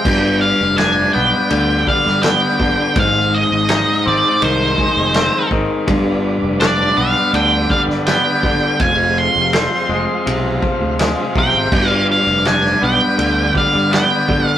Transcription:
0.00 2.93 D4 medium
0.00 2.93 B4 medium
0.00 2.93 D5 medium
0.00 0.38 G5 loud
0.05 0.52 G1 loud
0.05 1.88 G2 medium
0.05 2.94 G3 medium
0.05 kick loud
0.05 crash loud
0.41 0.75 F5 medium
0.61 1.07 F1 medium
0.78 2.60 D4 medium
0.78 1.13 G#5 loud
0.78 snare loud
0.78 ride bell medium
1.13 1.31 B1 loud
1.13 2.23 B3 medium
1.13 1.88 G5 medium
1.50 1.82 D2 medium
1.50 2.59 D3 medium
1.50 ride bell medium
1.87 2.97 G3 medium
1.87 2.22 F5 medium
1.87 kick medium
2.06 2.37 G2 medium
2.06 snare soft
2.23 2.97 B3 medium
2.23 2.98 G5 loud
2.23 snare loud
2.23 ride bell medium
2.60 2.76 G1 medium
2.60 2.96 D3 medium
2.60 kick medium
2.96 3.43 G#1 medium
2.96 4.79 G#2 medium
2.96 5.85 G#3 medium
2.96 5.85 D#4 medium
2.96 5.85 C5 medium
2.96 3.36 F5 medium
2.96 kick loud
2.96 ride bell medium
3.34 4.07 D#5 medium
3.52 3.83 G#1 medium
3.69 5.51 D#4 medium
3.69 snare loud
3.69 ride bell medium
4.06 4.22 G#1 loud
4.06 5.14 C4 medium
4.06 4.44 D5 medium
4.42 4.74 C2 loud
4.42 5.51 D#3 medium
4.42 5.49 C5 medium
4.42 ride bell medium
4.78 5.88 G#3 medium
4.78 kick medium
4.97 5.28 F1 medium
5.14 5.88 C4 medium
5.14 snare loud
5.14 ride bell medium
5.51 5.67 G#1 medium
5.51 5.88 D#3 medium
5.51 kick medium
5.86 6.35 G1 loud
5.86 7.70 G2 medium
5.86 8.76 G3 medium
5.86 8.76 D4 medium
5.86 8.76 B4 medium
5.86 8.76 D5 medium
5.86 kick loud
5.86 ride bell medium
6.42 6.89 F1 medium
6.60 8.43 D4 medium
6.60 6.98 D5 medium
6.60 snare loud
6.60 ride bell medium
6.97 7.13 B1 medium
6.97 8.07 B3 medium
6.97 7.31 F5 medium
7.33 7.65 D2 loud
7.33 8.44 D3 medium
7.33 7.69 G5 medium
7.33 ride bell medium
7.70 8.80 G3 medium
7.70 7.81 F5 medium
7.70 kick medium
7.87 8.19 G2 medium
7.87 snare soft
8.07 8.80 B3 medium
8.07 8.80 G5 medium
8.07 snare loud
8.07 ride bell medium
8.43 8.59 G1 medium
8.43 8.81 D3 medium
8.43 kick medium
8.79 9.27 F1 medium
8.79 10.62 F2 medium
8.79 11.69 G#3 medium
8.79 11.69 F4 medium
8.79 11.69 C5 medium
8.79 11.69 F5 medium
8.79 9.18 G#5 medium
8.79 kick loud
8.79 ride bell medium
9.18 10.59 C6 loud
9.35 9.66 F1 medium
9.53 11.35 C4 medium
9.53 snare loud
9.53 ride bell medium
9.89 10.05 F1 medium
9.89 10.98 G#3 medium
10.26 10.58 B1 loud
10.26 11.35 C3 medium
10.26 ride bell medium
10.62 11.72 F3 medium
10.62 kick medium
10.80 11.12 D2 medium
10.99 11.72 G#3 medium
10.99 snare loud
10.99 ride bell medium
11.35 11.52 B1 medium
11.35 11.72 C3 medium
11.35 11.89 G5 medium
11.35 kick medium
11.54 11.70 G#1 medium
11.71 12.19 G1 loud
11.71 13.55 G2 medium
11.71 14.57 G3 medium
11.71 14.57 D4 medium
11.71 14.57 B4 medium
11.71 14.57 D5 medium
11.71 kick loud
11.71 crash medium
11.89 12.06 F5 medium
12.12 12.47 F5 medium
12.27 12.74 F1 medium
12.45 14.28 D4 medium
12.45 12.84 G#5 loud
12.45 snare loud
12.45 ride bell medium
12.65 snare soft
12.81 12.98 B1 medium
12.81 13.90 B3 medium
12.81 13.52 G5 loud
13.18 13.50 D2 loud
13.18 14.27 D3 medium
13.18 ride bell medium
13.54 14.57 G3 medium
13.54 13.93 F5 medium
13.54 kick medium
13.74 14.05 G2 medium
13.91 14.57 B3 medium
13.91 14.49 G5 loud
13.91 snare loud
13.91 ride bell medium
14.28 14.44 G1 medium
14.28 14.57 D3 medium
14.28 kick medium
14.49 14.57 F5 loud

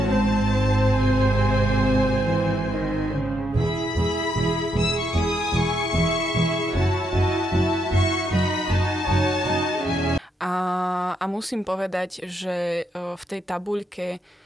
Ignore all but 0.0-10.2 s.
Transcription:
0.07 3.35 G#1 soft
0.07 0.87 G#2 soft
0.07 3.31 C4 soft
0.07 3.13 C5 soft
0.07 3.35 C5 soft
0.07 0.95 A5 medium
0.96 2.24 C3 soft
0.96 3.14 G#5 medium
2.27 2.70 E3 soft
2.70 3.13 D#3 soft
3.13 3.56 C#3 soft
3.55 3.63 E1 soft
3.55 3.64 E2 soft
3.55 3.95 E4 soft
3.55 3.95 G#4 soft
3.55 4.73 B5 medium
3.96 4.05 E1 soft
3.96 4.04 E2 soft
3.96 4.35 E4 soft
3.96 4.35 G#4 soft
4.36 4.44 E1 soft
4.36 4.45 E2 soft
4.36 4.75 E4 soft
4.36 4.75 G#4 soft
4.75 4.84 E1 soft
4.75 4.83 E2 soft
4.75 5.14 E4 soft
4.75 5.15 G#4 soft
4.75 4.97 E6 medium
4.98 5.16 C#6 medium
5.15 5.23 E1 soft
5.15 5.23 E2 soft
5.15 5.54 E4 soft
5.15 5.54 G#4 soft
5.15 5.91 G#5 medium
5.15 5.56 D#6 medium
5.53 5.62 E1 soft
5.53 5.61 E2 soft
5.53 5.94 E4 soft
5.53 5.94 G#4 soft
5.53 6.76 C#6 medium
5.94 6.02 E1 soft
5.94 6.03 E2 soft
5.94 6.34 E4 soft
5.94 6.34 G#4 soft
5.94 6.75 E5 medium
6.35 6.43 E1 soft
6.35 6.44 E2 soft
6.35 6.73 E4 soft
6.35 6.74 G#4 soft
6.74 6.82 F#1 medium
6.74 6.83 F#2 soft
6.74 7.12 E4 soft
6.74 7.12 F#4 soft
6.74 7.15 C#5 soft
6.74 7.90 A5 medium
7.13 7.21 F#1 soft
7.13 7.22 F#2 soft
7.13 7.51 E4 soft
7.13 7.51 F#4 soft
7.13 7.53 D#5 medium
7.52 7.60 F#1 soft
7.52 7.62 F#2 soft
7.52 7.89 E4 soft
7.52 7.90 F#4 soft
7.52 8.30 E5 soft
7.91 8.00 F#1 soft
7.91 8.01 F#2 soft
7.91 8.30 E4 soft
7.91 8.29 F#4 soft
7.91 8.32 C#6 medium
8.30 8.39 F#1 medium
8.30 8.40 F#2 soft
8.30 8.67 D#4 medium
8.30 8.67 F#4 soft
8.30 9.06 D#5 medium
8.30 8.70 B5 medium
8.68 8.77 F#1 soft
8.68 8.78 F#2 soft
8.68 9.05 D#4 soft
8.68 9.05 F#4 soft
8.68 9.85 A5 medium
9.06 9.16 F#1 medium
9.06 9.17 F#2 medium
9.06 9.43 D#4 soft
9.06 9.44 F#4 soft
9.06 9.46 C#5 medium
9.45 9.54 F#1 soft
9.45 9.55 F#2 soft
9.45 9.83 D#4 soft
9.45 9.83 F#4 soft
9.45 9.85 D#5 medium
9.83 10.18 E1 medium
9.83 10.18 E2 medium
9.83 10.18 C#4 medium
9.83 10.18 G#4 medium
9.83 10.18 E5 medium
9.83 10.18 G#5 medium

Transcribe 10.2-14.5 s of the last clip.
A, a musím povedať, že v tej tabuľke